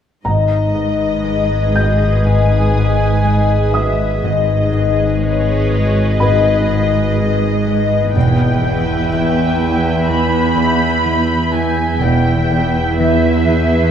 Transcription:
0.25 G#1 G#2 G#4 B4 D#5 A#5 D#6
0.75 G#2
1.24 G#3
1.76 G#3 G6
2.26 G#2 G#5
2.76 G#2
3.24 G#3
3.74 G#3 E5 D#6
4.22 G#1 G#2 G#4 B4 D#5
4.72 G#2
5.21 G#3 C#5
5.70 G#3
6.18 G#2 B4 D#5 B5
6.69 G#2
7.17 G#3
7.67 G#3
8.14 E1 E2 E4 B4 E5 G5 G6
8.64 E2
9.13 E3 B6
9.61 E3
10.09 E2 B5
10.57 E2
11.05 E3
11.53 E3 G#5
12.01 E1 E2 E4 B4 E5 G5
12.50 E2
12.99 E3 E5
13.47 E3
13.82 C7

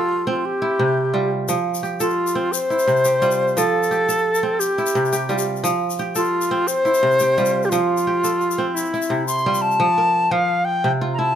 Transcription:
Already playing: F3 F4 G4 A4
0.27 C4 F4
0.45 G4
0.62 E4
0.79 C3
1.14 G3 F4
1.48 F3, shaker
1.74 shaker
1.83 G4, shaker
2.00 F4 A4, shaker
2.10 shaker
2.27 shaker
2.35 C4
2.52 C5, shaker
2.70 E4, shaker
2.79 shaker
2.88 C3, shaker
2.96 shaker
3.05 G4, shaker
3.22 G3 F4, shaker
3.31 shaker
3.48 shaker
3.57 F3 A4, shaker
3.83 shaker
3.91 G4, shaker
4.09 A4, shaker
4.35 shaker
4.43 C4
4.60 G4, shaker
4.78 E4, shaker
4.86 shaker
4.95 C3
5.05 shaker
5.13 G4, shaker
5.29 G3 F4, shaker
5.38 shaker
5.56 shaker
5.64 F3, shaker
5.90 shaker
5.98 G4, shaker
6.15 F4 A4, shaker
6.41 shaker
6.51 C4
6.67 C5, shaker
6.85 E4, shaker
6.94 shaker
7.03 C3
7.11 shaker
7.19 G4, shaker
7.38 G3 F4, shaker
7.46 shaker
7.62 G4, shaker
7.69 F3 F4, shaker
7.97 shaker
8.07 G4
8.24 A4, shaker
8.41 shaker
8.51 shaker
8.58 C4
8.75 E4, shaker
8.85 shaker
8.94 E4, shaker
9.02 shaker
9.10 C3
9.27 C6, shaker
9.38 shaker
9.46 G3 F4
9.54 shaker
9.62 A5
9.71 shaker
9.80 F3
9.98 A#4
10.31 F3 F5
10.65 G5
10.84 C3
11.01 F4
11.14 A#5
11.19 E4 A5

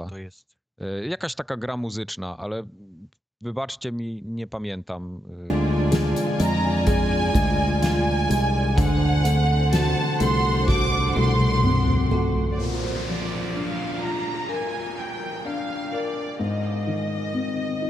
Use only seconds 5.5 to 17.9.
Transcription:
Already playing: D2 D3 G#3 D4 F4 D5 G#5
5.91 G#3 G#4, snare, closed hi-hat
6.16 closed hi-hat
6.39 F2 G#3 D4 A#5, closed hi-hat
6.87 G#3 G#4 G#5, kick, closed hi-hat
7.35 D2 G#3 F4, kick, closed hi-hat
7.82 D4 F4 G#5, snare, closed hi-hat
8.29 C2 G#3 F4, closed hi-hat
8.77 D2 D3 D4 C5 F#5, kick, closed hi-hat
9.24 A3 C4, closed hi-hat
9.72 A3 F#4 A5, snare, closed hi-hat
10.20 C2 A3 C4 C6, closed hi-hat
10.67 A3 F#4 D6, kick, snare
11.16 C2 A3 F#4 C6, high tom
11.40 high tom
11.63 C4, mid tom
11.87 mid tom
12.11 A3 F#4, floor tom
12.35 floor tom
12.52 D5
12.59 A#2 C5, downlifter
13.07 F3 D5
13.54 D4 F5
14.02 F4 A#5
14.49 A#4 G#5
14.98 G5
15.45 D4 F5
15.92 A#4 D5
16.39 G#2 D#5
16.87 D#3
17.34 C4
17.82 D#4

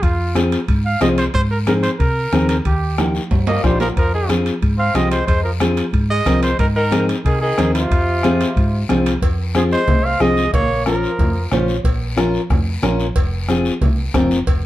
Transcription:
0.02 F2 F4, bombo low, high conga, high timbale, long guiro
0.35 C4 F4 G#4, bombo rim, high conga, high timbale, short guiro
0.52 high timbale, short guiro
0.68 G#2, bombo low, high conga, high timbale, long guiro
0.85 F5
1.00 C2 C4 F4 G#4 D#5, bombo rim, high conga, high timbale, low timbale, short guiro
1.18 C5, high timbale, short guiro
1.34 G#2 C5, bombo low, high conga, high timbale, long guiro
1.51 A#4
1.66 C4 D#4 G#4 A#4, bombo rim, high conga, high timbale, short guiro
1.83 C5, high timbale, short guiro
1.99 C3 A#4, bombo low, high conga, high timbale, long guiro
2.33 D#2 C4 D#4 G#4, bombo rim, high conga, high timbale, short guiro
2.49 A#4, high timbale, short guiro
2.65 D#2 G4, bombo low, high conga, high timbale, long guiro
2.98 A#3 D#4 G4, bombo rim, high conga, high timbale, short guiro
3.15 short guiro
3.31 G2, bombo low, high conga, low timbale, long guiro
3.47 A#3 D#5, low timbale
3.63 A#1 G3 A#3 D#4 F4 C5, bombo low, bombo rim, high conga, short guiro
3.80 F3 A#4, low timbale, short guiro
3.96 F2 F3 A#4, bombo low, high timbale, long guiro
4.14 D#3 G#4
4.29 C4 F4 G#4, bombo rim, high conga, high timbale, short guiro
4.46 high timbale, short guiro
4.62 G#2, bombo low, high conga, high timbale, long guiro
4.78 C4 F5
4.95 C2 G#3 C4 F4 G4 D#5, bombo rim, high conga, high timbale, short guiro
5.11 G#3 C5, high timbale, short guiro
5.27 F2 G#3 C5, bombo low, high conga, high timbale, long guiro
5.44 F3 A#4
5.60 C4 F4 G#4, bombo rim, high conga, high timbale, short guiro
5.77 high timbale, short guiro
5.93 G#2, bombo low, high conga, high timbale, long guiro
6.10 G#3 D#5
6.26 C2 C4 F4 A#4, bombo low, bombo rim, high conga, high timbale, short guiro
6.43 G#3 C5, high timbale, short guiro
6.59 G#2 D#3 A#4, bombo low, high conga, high timbale, long guiro
6.76 D#3 A#4
6.91 C4 D#4 G#4, bombo rim, high conga, high timbale, short guiro
7.09 high timbale, short guiro
7.25 C3 D#3 G#4, bombo low, high conga, high timbale, long guiro
7.41 D#3 G#4
7.58 D#2 C4 D#4 A#4, bombo rim, high conga, high timbale, short guiro
7.74 C3 F4, high timbale, short guiro
7.91 F2, bombo low, high conga, high timbale, long guiro
8.23 C4 F4 G#4, bombo rim, high conga, high timbale, short guiro
8.41 high timbale, short guiro
8.56 G#2, bombo low, high conga, high timbale, long guiro
8.89 C2 C4 F4 G#4, bombo rim, high conga, high timbale, low timbale, short guiro
9.06 high timbale, short guiro
9.22 F2, bombo low, cowbell, high conga, long guiro
9.55 F3 C4 F4 G#4, bombo rim, high conga, short guiro
9.71 G#3 C5, short guiro
9.88 C2, bombo low, cowbell, high conga, low conga, long guiro
10.05 C4 F5
10.20 C2 G#3 C4 F4 G#4 D#5, bombo rim, high conga, short guiro
10.37 short guiro
10.53 A#1 A#3 C#5, bombo low, cowbell, high conga, low conga, long guiro
10.86 F3 C#4 F4 A#4, bombo rim, high conga, short guiro
11.03 short guiro
11.19 F2, bombo low, cowbell, high conga, low conga, long guiro
11.51 A#1 C#4 F4 C5 C#5, bombo rim, high conga, low conga, low timbale, short guiro
11.68 short guiro
11.84 A#1, bombo low, cowbell, high conga, long guiro
12.16 C#4 F4 A#4, bombo rim, high conga, short guiro
12.34 short guiro
12.50 F2, bombo low, bombo rim, cowbell, high conga, low conga, long guiro
12.82 A#1 C#4 F4 A#4, bombo rim, high conga, low timbale, short guiro
12.99 short guiro
13.16 F1, bombo low, cowbell, long guiro
13.48 C4 F4 G#4, bombo rim, high conga, short guiro
13.65 short guiro
13.81 C2, bombo low, cowbell, high conga, low conga, long guiro
14.14 F1 C4 F4 A#4, bombo low, bombo rim, high conga, low conga, low timbale, short guiro
14.31 short guiro
14.47 F1, bombo low, cowbell, high conga, long guiro

